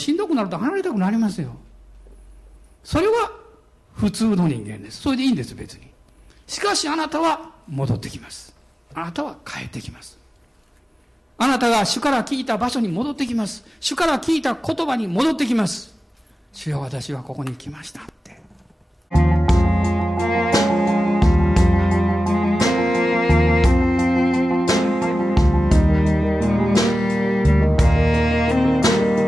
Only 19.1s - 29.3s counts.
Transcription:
Already playing: F3 C#4
19.14 D#2 F3, closed hi-hat
19.31 F3
19.48 F2 F3 G#3, kick, closed hi-hat
19.66 F3
19.83 F3, closed hi-hat
19.99 F3
20.17 F3 A#3, closed hi-hat
20.35 F3
20.52 G#3 C#4, snare, closed hi-hat
20.70 F3
20.87 F3, closed hi-hat
21.04 F3
21.22 D#2 F3 G3, kick, closed hi-hat
21.39 F3
21.56 F2 F3, kick, closed hi-hat
21.74 F3
21.91 F3, closed hi-hat
22.09 F3
22.26 F3 G#3, closed hi-hat
22.43 F3
22.59 A#3 C4, snare, closed hi-hat
22.77 F3
22.94 F3, closed hi-hat
23.12 F3
23.29 D#2 F3, closed hi-hat
23.47 F3
23.64 F2 F3 C4, kick, closed hi-hat
23.81 F3
23.98 F3, closed hi-hat
24.16 F3
24.33 F3, closed hi-hat
24.51 F3
24.67 G#3 C4, snare, closed hi-hat
24.85 F3
25.01 F3 A#3, closed hi-hat
25.11 G#3
25.19 F3 G3
25.29 G#3
25.37 D2 F3 G3, kick, closed hi-hat
25.54 F3
25.71 D#2 D#4, kick, closed hi-hat
25.88 D#3
26.05 D#3, closed hi-hat
26.22 D#3
26.40 A#2 G#3, closed hi-hat
26.58 G3
26.75 G3 A#3, snare, closed hi-hat
27.09 closed hi-hat
27.45 D2 G3, closed hi-hat
27.61 D#3
27.78 D#2 A#2 A#3, kick, closed hi-hat
27.96 D#3
28.14 D#3, closed hi-hat
28.31 D#3
28.48 D#3 C4, closed hi-hat
28.65 D#3
28.82 G3 A#3, snare, closed hi-hat
28.99 D#3
29.17 D#3, closed hi-hat

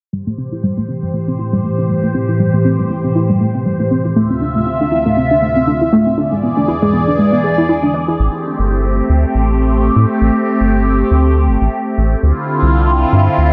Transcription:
0.13 A2 E3 G3 G4 C5
0.27 A3
0.38 C4
0.52 E4
0.63 G3
0.77 A3
0.88 C4
1.03 G3
1.14 A3
1.28 C4
1.39 E4
1.53 G3
1.64 A3
1.78 C4
1.89 G3
2.03 A3
2.14 C4
2.29 E4
2.40 G3
2.54 A3
2.65 C4
2.79 G3
2.90 A3
3.04 C4
3.15 E4
3.29 G3
3.41 A3
3.55 C4
3.66 G3
3.80 A3
3.91 C4
4.05 E4
4.16 D2 C3 A3 F4 E5
4.30 C4
4.41 D4
4.56 A3
4.67 C4
4.81 D4
4.92 E4
5.06 A3
5.17 C4
5.31 D4
5.42 A3
5.56 C4
5.67 D4
5.81 E4
5.93 A3
6.07 C4
6.18 E2 E3 D4 G#4 D5
6.32 G#3
6.43 B3
6.57 D4
6.68 E4
6.82 G#3
6.93 B3
7.08 D4
7.19 G#3
7.33 B3
7.44 G#4
7.58 E4
7.69 E4
7.83 D4
7.94 D5
8.08 E4
8.19 A1 A3 C4 G4
8.59 G1
9.09 D2
9.34 A1
9.96 A2
10.21 A1
10.60 G1
11.11 D2
11.47 G1
11.61 A1
11.98 A1
12.23 D2 D3 C4 E4 F4
12.62 C2
13.12 G2
13.38 D2

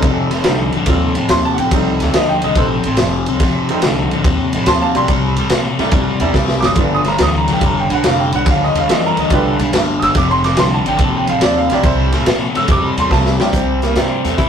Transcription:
Already playing: G3 A3 C4 D#4 C5
0.02 F1 F2 C3, kick, ride
0.31 F2 C3, snare, ride
0.44 C2 F2 D3 G3 A3 C4 D#4, snare, ride
0.72 A1 F2 D3, ride
0.86 D#2 F2 C3 G3 A3 C4 F4, kick, ride
1.15 A1 F2 C3, ride
1.29 D#2 F2 C3 C6, snare, ride
1.45 A5
1.55 A1 F#5, ride
1.59 F2 C3 G5
1.71 C2 F2 C3 G3 A3 C4 D#4, kick, ride
2.00 D2 F2 C3, snare, ride
2.14 D#2 F2 D3 D#5, snare, ride
2.29 G5
2.42 C2 F2 D3 D#5, ride
2.55 A#1 F2 C3 A4 C5, kick, ride
2.84 A1 F2 C3, ride
2.97 F1 F2 C3, snare, ride
3.26 C2 F2 C3, ride
3.40 F1 F2 C3, kick, snare, ride
3.69 F2 C3 G3 A3 C4 D#4, ride
3.82 C2 F2 D3, snare, ride
4.11 A1 F2 D3, ride
4.24 D#2 F2 C3, kick, ride
4.53 A1 F2 C3, ride
4.63 D#2 B5, snare, ride
4.67 F2 C3 A5 C6
4.81 F5 A5
4.95 B1 F2 C3 G3 A#3 D4 G4 C6, ride
5.08 C2 C3 G3, kick, ride
5.36 A2 C3 G3, ride
5.50 A#2 C3 A3, snare, ride
5.78 G2 C3 G3 A3 A#3 D4 E4, snare, ride
5.91 F2 C3 G3, kick, ride
6.20 E2 C3 G3 A#3 D4 E4, ride
6.34 C2 C3 G3, kick, snare
6.48 snare
6.61 F#1 C3 G3 D6, snare
6.65 D#6
6.75 G1 G2 D3 A3 B3 D4 F4, kick, ride
6.95 D#6
7.04 G2 D3 A#5, snare, ride
7.18 D2 G2 E3, snare, ride
7.23 D#6
7.38 A#5
7.48 B1 G2 E3, snare, ride
7.53 G5
7.61 F1 G2 D3, kick, ride
7.66 A#5
7.80 G5
7.90 B1 G2 D3, ride
7.94 F#5
8.04 F1 G2 D3, snare, ride
8.08 F5
8.20 G5
8.32 B1 G2 D3 F#5, ride
8.46 D2 G2 D3, kick, snare, ride
8.50 F5
8.64 D#5
8.74 E2 G2 D3, ride
8.79 F5
8.88 F2 G2 E3 A3 B3 D4 F4 D#5, snare, ride
9.06 A#4
9.17 D2 G2 E3 D#5, ride
9.30 C2 G2 D3 A3 B3 D4 F4 G4 B4, kick, ride
9.59 B1 G2 D3, ride
9.73 G1 G2 D3, snare, ride
9.99 G1 G2 D3 D#6 E6, snare, ride
10.15 F1 F2 C3 D6, kick, snare, ride
10.31 C6
10.44 F2 C3 D6, snare, ride
10.57 C2 F2 D3 C6, snare, ride
10.74 A5
10.86 A1 F2 D3 G5, ride
10.99 D#2 F2 C3, kick, ride
11.04 A5
11.17 G5
11.27 A1 F2 C3 F5, ride
11.41 D#2 F2 C3 D5, snare, ride
11.58 F5
11.70 A#1 F2 C3 A#3 D4 E4 G4 D5, snare, ride
11.83 C2 C3 G3 E4 C5, kick, ride
12.12 A2 C3 G3, snare, ride
12.26 A#2 C3 A3, snare, ride
12.55 G2 C3 A3 E6, snare, ride
12.68 F2 C3 G3 D6, kick, ride
12.97 E2 C3 G3 C6, ride
13.11 C2 C3 G3 A5, kick, snare
13.26 snare
13.39 G2 C3 G3 A#3 D4 E4 G4 G5, snare
13.53 C2 C3 G3 C4, kick, snare, closed hi-hat
13.82 C3 G3 A#3, snare, closed hi-hat
13.95 G2 C3 G3 A3 A#3 C4 D4 E4, snare, closed hi-hat
14.24 E2 C3 A3, snare, closed hi-hat
14.38 A#1 C3 G3 E4, kick, closed hi-hat

